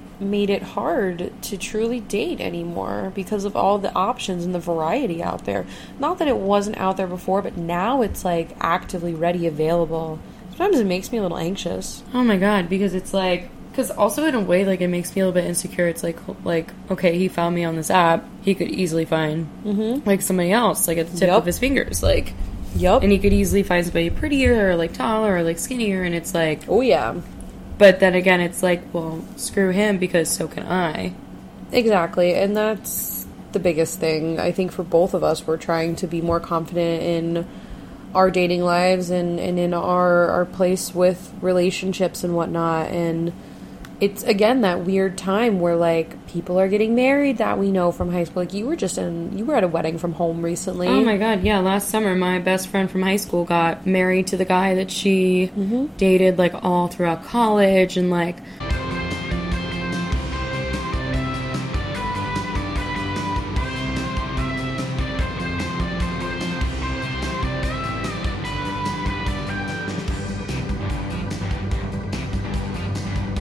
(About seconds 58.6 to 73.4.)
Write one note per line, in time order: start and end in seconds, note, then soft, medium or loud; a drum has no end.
58.60 58.71 G3 medium
58.60 60.13 C4 medium
58.69 58.89 F2 loud
58.69 58.78 F2 loud
58.69 58.90 C3 loud
58.69 58.90 F3 loud
58.69 60.11 C4 medium
58.69 60.11 F4 medium
58.69 60.11 G4 medium
58.69 60.11 A4 medium
58.69 58.90 C5 medium
58.69 kick loud
58.69 closed hi-hat loud
58.90 59.09 F2 medium
58.90 59.10 C3 loud
58.90 59.11 F3 loud
58.90 58.99 F3 medium
58.90 59.33 C5 medium
58.90 closed hi-hat medium
59.02 59.17 F2 medium
59.10 59.30 F2 loud
59.10 59.31 C3 loud
59.10 59.31 F3 loud
59.10 snare loud
59.10 closed hi-hat loud
59.10 tambourine loud
59.31 59.51 F2 medium
59.31 59.52 C3 loud
59.31 59.62 F3 medium
59.31 59.52 F3 loud
59.31 59.52 D5 medium
59.31 kick medium
59.31 closed hi-hat medium
59.52 59.71 F2 loud
59.52 59.72 C3 loud
59.52 59.72 F3 loud
59.52 59.71 C5 medium
59.52 kick medium
59.52 closed hi-hat loud
59.72 59.92 F2 loud
59.72 59.92 C3 loud
59.72 60.03 F3 medium
59.72 59.93 F3 loud
59.72 60.09 C5 medium
59.72 closed hi-hat medium
59.92 60.12 F2 loud
59.92 60.11 C3 medium
59.92 60.12 F3 medium
59.92 snare loud
59.92 closed hi-hat loud
59.92 tambourine loud
59.92 tambourine medium
60.12 60.43 C2 loud
60.12 60.31 C3 loud
60.12 60.33 G3 loud
60.12 61.73 C4 medium
60.12 60.32 C4 loud
60.12 61.73 E4 medium
60.12 61.73 G4 medium
60.12 61.72 C5 medium
60.12 kick loud
60.12 crash loud
60.32 60.52 C3 loud
60.32 60.53 G3 loud
60.32 60.53 C4 loud
60.32 60.95 C5 medium
60.53 60.60 C3 loud
60.53 60.73 C3 medium
60.53 60.74 G3 loud
60.53 60.74 C4 loud
60.53 closed hi-hat medium
60.63 60.78 C2 medium
60.73 60.92 C3 loud
60.73 60.93 G3 loud
60.73 60.93 C4 loud
60.73 snare loud
60.73 closed hi-hat loud
60.73 tambourine medium
60.73 tambourine loud
60.92 61.13 C3 medium
60.92 61.24 C3 medium
60.92 61.14 G3 medium
60.92 61.13 C4 medium
60.92 61.13 D5 medium
60.92 kick medium
60.92 closed hi-hat medium
61.14 61.33 C3 loud
61.14 61.35 G3 loud
61.14 61.34 C4 loud
61.14 61.51 E5 loud
61.14 kick medium
61.14 closed hi-hat loud
61.34 61.53 C3 medium
61.34 61.65 C3 medium
61.34 61.55 G3 loud
61.34 61.55 C4 loud
61.34 closed hi-hat medium
61.54 61.73 C3 medium
61.54 61.76 G3 medium
61.54 61.74 C4 loud
61.54 snare loud
61.54 closed hi-hat loud
61.54 tambourine loud
61.54 tambourine medium
61.74 62.05 G1 medium
61.74 61.94 G2 loud
61.74 61.94 D3 loud
61.74 61.95 G3 loud
61.74 63.55 B3 medium
61.74 63.55 D4 medium
61.74 63.55 G4 medium
61.74 63.55 B4 medium
61.74 61.95 D5 medium
61.74 kick loud
61.74 closed hi-hat medium
61.95 62.13 G2 loud
61.95 62.14 D3 loud
61.95 62.14 G3 loud
61.95 62.14 B4 medium
61.95 closed hi-hat loud
62.14 62.33 G2 medium
62.14 62.23 G2 medium
62.14 62.33 D3 medium
62.14 62.35 G3 loud
62.14 62.57 B4 medium
62.14 closed hi-hat medium
62.26 62.41 G1 medium
62.34 62.53 G2 loud
62.34 62.54 D3 loud
62.34 62.55 G3 loud
62.34 snare loud
62.34 closed hi-hat loud
62.34 tambourine loud
62.55 62.74 G2 medium
62.55 62.86 G2 medium
62.55 62.74 D3 medium
62.55 62.75 G3 loud
62.55 62.76 D5 medium
62.55 kick medium
62.55 closed hi-hat medium
62.75 62.95 G2 loud
62.75 62.96 D3 loud
62.75 62.97 G3 loud
62.75 62.95 B4 medium
62.75 kick medium
62.75 closed hi-hat loud
62.96 63.42 G2 medium
62.96 63.15 G2 loud
62.96 63.16 D3 loud
62.96 63.17 G3 loud
62.96 63.33 B4 medium
62.96 closed hi-hat medium
63.16 63.35 G2 medium
63.16 63.36 D3 medium
63.16 63.37 G3 medium
63.16 snare loud
63.16 closed hi-hat medium
63.16 tambourine loud
63.16 tambourine medium
63.36 63.55 G2 medium
63.36 63.56 D3 medium
63.36 63.57 G3 loud
63.36 kick medium
63.36 closed hi-hat medium
63.56 63.64 C2 loud
63.56 63.76 C3 medium
63.56 63.77 G3 loud
63.56 65.17 C4 medium
63.56 63.78 C4 loud
63.56 65.18 E4 medium
63.56 65.17 G4 medium
63.56 65.17 C5 medium
63.56 64.40 C5 medium
63.56 kick loud
63.56 crash loud
63.76 63.85 C3 medium
63.76 63.95 C3 medium
63.76 63.97 G3 medium
63.76 63.97 C4 loud
63.76 closed hi-hat medium
63.87 64.03 C2 loud
63.96 64.16 C3 medium
63.96 64.17 G3 loud
63.96 64.18 C4 loud
63.96 snare loud
63.96 closed hi-hat loud
63.96 tambourine loud
64.16 64.48 C3 medium
64.16 64.35 C3 medium
64.16 64.37 G3 medium
64.16 64.38 C4 medium
64.16 kick medium
64.16 closed hi-hat medium
64.36 64.55 C3 medium
64.36 64.56 G3 loud
64.36 64.57 C4 loud
64.36 64.76 E5 loud
64.36 kick loud
64.36 closed hi-hat loud
64.57 64.76 C3 loud
64.57 65.04 C3 medium
64.57 64.77 G3 loud
64.57 64.78 C4 loud
64.57 closed hi-hat medium
64.77 64.96 C3 medium
64.77 64.98 G3 medium
64.77 64.98 C4 medium
64.77 snare loud
64.77 closed hi-hat loud
64.77 tambourine loud
64.77 tambourine medium
64.97 65.17 C3 medium
64.97 65.18 G3 loud
64.97 66.61 C4 loud
64.97 65.20 D5 loud
64.97 kick loud
64.97 closed hi-hat medium
65.17 65.36 F2 loud
65.17 65.27 F2 loud
65.17 65.37 C3 loud
65.17 65.37 F3 loud
65.17 66.60 C4 medium
65.17 66.60 F4 medium
65.17 66.60 G4 medium
65.17 66.60 A4 medium
65.17 65.37 C5 medium
65.17 kick loud
65.17 closed hi-hat loud
65.38 65.58 F2 medium
65.38 65.58 C3 loud
65.38 65.59 F3 loud
65.38 65.47 F3 medium
65.38 65.58 C5 medium
65.38 closed hi-hat medium
65.49 65.65 F2 medium
65.59 65.78 F2 medium
65.59 65.79 C3 loud
65.59 65.80 F3 loud
65.59 65.81 C5 medium
65.59 snare loud
65.59 closed hi-hat loud
65.59 tambourine loud
65.80 65.98 F2 medium
65.80 65.99 C3 medium
65.80 66.11 F3 medium
65.80 65.99 F3 loud
65.80 66.01 D5 medium
65.80 kick medium
65.80 closed hi-hat medium
65.99 66.18 F2 loud
65.99 66.19 C3 loud
65.99 66.19 F3 loud
65.99 66.21 C5 loud
65.99 kick loud
65.99 closed hi-hat loud
66.19 66.38 F2 medium
66.19 66.39 C3 loud
66.19 66.40 F3 loud
66.19 66.52 F3 loud
66.19 66.59 C5 loud
66.19 closed hi-hat medium
66.40 66.59 F2 medium
66.40 66.59 C3 medium
66.40 66.60 F3 loud
66.40 snare loud
66.40 closed hi-hat loud
66.40 tambourine loud
66.40 tambourine medium
66.60 66.92 C2 medium
66.60 66.80 C3 loud
66.60 66.82 G3 loud
66.60 66.81 C4 loud
66.60 68.23 C4 medium
66.60 68.23 E4 medium
66.60 68.23 G4 medium
66.60 68.23 C5 medium
66.60 kick loud
66.60 crash loud
66.81 67.00 C3 loud
66.81 67.02 G3 loud
66.81 67.02 C4 loud
66.81 67.45 C5 loud
67.02 67.21 C3 medium
67.02 67.10 C3 medium
67.02 67.22 G3 loud
67.02 67.22 C4 medium
67.02 closed hi-hat medium
67.13 67.28 C2 medium
67.22 67.41 C3 loud
67.22 67.43 G3 loud
67.22 67.42 C4 loud
67.22 snare loud
67.22 closed hi-hat loud
67.22 tambourine loud
67.42 67.61 C3 medium
67.42 67.74 C3 medium
67.42 67.63 G3 medium
67.42 67.62 C4 loud
67.42 67.64 D5 loud
67.42 kick medium
67.42 closed hi-hat medium
67.62 67.82 C3 loud
67.62 67.83 G3 loud
67.62 67.83 C4 loud
67.62 68.12 E5 loud
67.62 kick medium
67.62 closed hi-hat loud
67.83 68.15 A1 medium
67.83 68.03 C3 loud
67.83 68.04 G3 loud
67.83 68.04 C4 loud
67.83 closed hi-hat medium
68.04 68.23 C3 medium
68.04 68.24 G3 medium
68.04 68.24 C4 medium
68.04 snare loud
68.04 closed hi-hat loud
68.04 tambourine loud
68.12 68.24 D5 loud
68.24 68.55 G1 loud
68.24 68.43 G2 loud
68.24 68.44 D3 loud
68.24 68.44 G3 loud
68.24 70.07 B3 medium
68.24 70.06 D4 medium
68.24 70.06 G4 medium
68.24 70.07 B4 medium
68.24 68.30 D5 loud
68.24 kick loud
68.24 closed hi-hat medium
68.44 68.64 G2 loud
68.44 68.64 D3 loud
68.44 68.65 G3 loud
68.44 69.06 B4 medium
68.44 closed hi-hat loud
68.65 68.84 G2 loud
68.65 68.73 G2 medium
68.65 68.85 D3 medium
68.65 68.86 G3 loud
68.65 closed hi-hat medium
68.75 68.91 G1 medium
68.85 69.05 G2 loud
68.85 69.05 D3 loud
68.85 69.06 G3 loud
68.85 snare loud
68.85 closed hi-hat loud
68.85 tambourine loud
69.06 69.26 G2 medium
69.06 69.37 G2 medium
69.06 69.26 D3 medium
69.06 69.27 G3 medium
69.06 69.27 B4 medium
69.06 kick medium
69.06 closed hi-hat medium
69.26 69.47 G2 loud
69.26 69.47 D3 loud
69.26 69.47 G3 loud
69.26 69.48 D5 loud
69.26 kick loud
69.26 closed hi-hat loud
69.47 69.94 G2 medium
69.47 69.67 G2 loud
69.47 69.67 D3 loud
69.47 69.68 G3 loud
69.47 69.86 G5 medium
69.47 closed hi-hat medium
69.68 69.87 G2 medium
69.68 69.87 D3 medium
69.68 69.88 G3 medium
69.68 snare medium
69.68 tambourine loud
69.88 70.07 G2 medium
69.88 70.07 D3 medium
69.88 70.08 G3 loud
69.88 snare loud
69.98 snare loud
70.08 70.18 G1 loud
70.08 70.17 G2 loud
70.08 73.34 B3 medium
70.08 73.34 D4 medium
70.08 73.34 G4 medium
70.08 73.34 B4 medium
70.08 kick loud
70.08 crash loud
70.18 70.28 G1 medium
70.18 70.26 G2 medium
70.28 70.38 G1 medium
70.28 70.38 G2 medium
70.28 closed hi-hat medium
70.39 muted distorted electric guitar stroke medium
70.39 muted overdriven electric guitar stroke medium
70.39 muted fingered electric bass stroke soft
70.48 70.59 C2 medium
70.48 70.59 C3 loud
70.48 snare loud
70.48 closed hi-hat loud
70.48 tambourine loud
70.59 70.69 G1 medium
70.59 70.69 G2 medium
70.69 70.79 G1 medium
70.69 70.79 G2 medium
70.69 kick medium
70.69 closed hi-hat medium
70.80 71.09 G1 loud
70.80 71.10 G2 loud
70.90 kick medium
70.90 closed hi-hat medium
71.10 71.20 F2 medium
71.10 71.20 F3 loud
71.10 closed hi-hat medium
71.21 71.40 G1 medium
71.21 71.38 G2 medium
71.30 snare loud
71.30 closed hi-hat medium
71.30 tambourine loud
71.41 71.60 G1 medium
71.41 71.61 G2 loud
71.51 kick medium
71.51 closed hi-hat medium
71.61 71.71 G1 medium
71.61 71.72 G2 medium
71.71 71.81 G1 loud
71.71 71.82 G2 loud
71.71 kick loud
71.71 closed hi-hat loud
71.81 71.91 G1 medium
71.81 71.92 G2 medium
71.92 72.02 G1 medium
71.92 72.02 G2 medium
71.92 closed hi-hat medium
72.03 muted fingered electric bass stroke soft
72.03 muted overdriven electric guitar stroke medium
72.03 muted distorted electric guitar stroke medium
72.13 72.23 C2 loud
72.13 72.23 C3 loud
72.13 snare loud
72.13 closed hi-hat loud
72.13 tambourine loud
72.23 72.33 G1 medium
72.23 72.33 G2 medium
72.33 72.43 G1 medium
72.33 72.43 G2 medium
72.33 kick medium
72.33 closed hi-hat medium
72.44 72.73 G1 loud
72.44 72.74 G2 loud
72.54 kick medium
72.54 closed hi-hat loud
72.74 72.85 F2 medium
72.74 72.85 F3 loud
72.74 closed hi-hat medium
72.85 73.05 G1 medium
72.85 73.02 G2 medium
72.95 snare loud
72.95 closed hi-hat loud
72.95 tambourine medium
72.95 tambourine loud
73.06 73.25 G1 loud
73.06 73.26 G2 loud
73.16 kick medium
73.16 closed hi-hat medium
73.27 73.36 G1 medium
73.27 73.36 G2 medium
73.36 73.40 G1 loud
73.36 73.40 G2 loud
73.36 73.40 B3 medium
73.36 73.40 D4 medium
73.36 73.40 G4 medium
73.36 73.40 B4 medium
73.36 kick loud
73.36 closed hi-hat loud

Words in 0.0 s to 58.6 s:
made it hard to truly date anymore because of all the options and the variety out there. Not that it wasn't out there before, but now it's like actively ready available sometimes it makes me a little anxious. Oh my god, because it's like because also in a way like it makes me a little bit insecure. It's like like okay, he found me on this app. He could easily find mm-hmm. like somebody else like at the tip yep. of his fingers, like. Yep. And he could easily find somebody prettier or like taller or like skinnier, and it's like, oh yeah. But then again, it's like, well, screw him because so can I. Exactly, and that's the biggest thing I think for both of us. We're trying to be more confident in our dating lives and, and in our, our place with relationships and whatnot. And it's again that weird time where like people are getting married that we know from high school. Like you were just in, you were at a wedding from home recently. Oh my god, yeah! Last summer, my best friend from high school got married to the guy that she mm-hmm. dated like all throughout college, and like